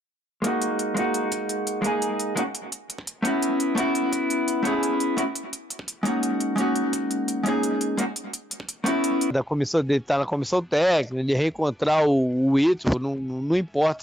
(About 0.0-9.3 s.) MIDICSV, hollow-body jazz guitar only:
0, 0, Header, 1, 2, 480
1, 0, Start_track
1, 0, Tempo, 350877
1, 603, Time_signature, 4, 2, 24, 8
1, 12729, End_track
2, 0, Start_track
2, 0, Title_t, "Hollow-body jazz guitar"
2, 0, Program_c, 0, 26
2, 573, Note_on_c, 0, 56, 70
2, 591, Note_on_c, 0, 58, 65
2, 606, Note_on_c, 0, 61, 66
2, 617, Note_off_c, 0, 61, 0
2, 622, Note_on_c, 0, 63, 66
2, 640, Note_on_c, 0, 66, 81
2, 1276, Note_off_c, 0, 56, 0
2, 1288, Note_off_c, 0, 58, 0
2, 1292, Note_on_c, 0, 56, 76
2, 1304, Note_off_c, 0, 63, 0
2, 1308, Note_on_c, 0, 58, 69
2, 1313, Note_off_c, 0, 66, 0
2, 1325, Note_on_c, 0, 61, 71
2, 1336, Note_off_c, 0, 61, 0
2, 1341, Note_on_c, 0, 63, 70
2, 1359, Note_on_c, 0, 66, 84
2, 2470, Note_off_c, 0, 56, 0
2, 2487, Note_off_c, 0, 58, 0
2, 2487, Note_on_c, 0, 56, 77
2, 2502, Note_on_c, 0, 58, 69
2, 2503, Note_off_c, 0, 63, 0
2, 2512, Note_off_c, 0, 66, 0
2, 2521, Note_on_c, 0, 61, 70
2, 2531, Note_off_c, 0, 61, 0
2, 2537, Note_on_c, 0, 63, 71
2, 2553, Note_on_c, 0, 68, 85
2, 3196, Note_off_c, 0, 56, 0
2, 3204, Note_off_c, 0, 58, 0
2, 3221, Note_off_c, 0, 63, 0
2, 3222, Note_on_c, 0, 56, 74
2, 3229, Note_off_c, 0, 68, 0
2, 3231, Note_on_c, 0, 58, 63
2, 3241, Note_on_c, 0, 61, 65
2, 3247, Note_on_c, 0, 63, 64
2, 3256, Note_on_c, 0, 66, 82
2, 3295, Note_off_c, 0, 56, 0
2, 3299, Note_off_c, 0, 58, 0
2, 3304, Note_off_c, 0, 61, 0
2, 3307, Note_off_c, 0, 63, 0
2, 3312, Note_off_c, 0, 66, 0
2, 4411, Note_on_c, 0, 57, 71
2, 4426, Note_on_c, 0, 59, 65
2, 4444, Note_on_c, 0, 61, 70
2, 4462, Note_on_c, 0, 64, 65
2, 4478, Note_on_c, 0, 66, 79
2, 5113, Note_off_c, 0, 57, 0
2, 5126, Note_off_c, 0, 59, 0
2, 5129, Note_on_c, 0, 57, 79
2, 5135, Note_off_c, 0, 61, 0
2, 5144, Note_off_c, 0, 64, 0
2, 5144, Note_on_c, 0, 59, 72
2, 5152, Note_off_c, 0, 66, 0
2, 5162, Note_on_c, 0, 61, 70
2, 5177, Note_on_c, 0, 64, 74
2, 5196, Note_on_c, 0, 66, 86
2, 6311, Note_off_c, 0, 57, 0
2, 6325, Note_off_c, 0, 59, 0
2, 6328, Note_on_c, 0, 57, 77
2, 6334, Note_off_c, 0, 61, 0
2, 6341, Note_off_c, 0, 64, 0
2, 6344, Note_on_c, 0, 59, 71
2, 6351, Note_off_c, 0, 66, 0
2, 6361, Note_on_c, 0, 61, 71
2, 6379, Note_on_c, 0, 64, 72
2, 6394, Note_on_c, 0, 68, 87
2, 7037, Note_off_c, 0, 57, 0
2, 7045, Note_off_c, 0, 59, 0
2, 7053, Note_off_c, 0, 61, 0
2, 7062, Note_off_c, 0, 64, 0
2, 7068, Note_on_c, 0, 57, 72
2, 7070, Note_off_c, 0, 68, 0
2, 7074, Note_on_c, 0, 59, 65
2, 7083, Note_on_c, 0, 61, 66
2, 7091, Note_on_c, 0, 64, 65
2, 7100, Note_on_c, 0, 66, 81
2, 7137, Note_off_c, 0, 57, 0
2, 7141, Note_off_c, 0, 59, 0
2, 7145, Note_off_c, 0, 61, 0
2, 7149, Note_off_c, 0, 64, 0
2, 7153, Note_off_c, 0, 66, 0
2, 8248, Note_on_c, 0, 56, 73
2, 8264, Note_on_c, 0, 58, 66
2, 8282, Note_on_c, 0, 61, 65
2, 8298, Note_on_c, 0, 63, 67
2, 8316, Note_on_c, 0, 66, 80
2, 8952, Note_off_c, 0, 56, 0
2, 8965, Note_off_c, 0, 58, 0
2, 8969, Note_on_c, 0, 56, 77
2, 8974, Note_off_c, 0, 61, 0
2, 8982, Note_off_c, 0, 63, 0
2, 8985, Note_on_c, 0, 58, 70
2, 8991, Note_off_c, 0, 66, 0
2, 9003, Note_on_c, 0, 61, 72
2, 9018, Note_on_c, 0, 63, 71
2, 9035, Note_on_c, 0, 66, 87
2, 10153, Note_off_c, 0, 56, 0
2, 10166, Note_off_c, 0, 58, 0
2, 10170, Note_on_c, 0, 56, 77
2, 10174, Note_off_c, 0, 61, 0
2, 10182, Note_off_c, 0, 63, 0
2, 10186, Note_on_c, 0, 58, 70
2, 10190, Note_off_c, 0, 66, 0
2, 10205, Note_on_c, 0, 61, 70
2, 10219, Note_on_c, 0, 63, 71
2, 10237, Note_on_c, 0, 68, 84
2, 10878, Note_off_c, 0, 56, 0
2, 10886, Note_off_c, 0, 58, 0
2, 10895, Note_off_c, 0, 61, 0
2, 10903, Note_off_c, 0, 63, 0
2, 10909, Note_on_c, 0, 56, 74
2, 10911, Note_off_c, 0, 68, 0
2, 10915, Note_on_c, 0, 58, 68
2, 10925, Note_on_c, 0, 61, 64
2, 10933, Note_on_c, 0, 63, 69
2, 10942, Note_on_c, 0, 66, 82
2, 10978, Note_off_c, 0, 56, 0
2, 10981, Note_off_c, 0, 58, 0
2, 10986, Note_off_c, 0, 61, 0
2, 10990, Note_off_c, 0, 63, 0
2, 10994, Note_off_c, 0, 66, 0
2, 12091, Note_on_c, 0, 57, 74
2, 12107, Note_on_c, 0, 59, 67
2, 12123, Note_on_c, 0, 61, 67
2, 12139, Note_on_c, 0, 64, 67
2, 12157, Note_on_c, 0, 66, 83
2, 12729, Note_off_c, 0, 57, 0
2, 12729, Note_off_c, 0, 59, 0
2, 12729, Note_off_c, 0, 61, 0
2, 12729, Note_off_c, 0, 64, 0
2, 12729, Note_off_c, 0, 66, 0
2, 12729, End_track
0, 0, End_of_file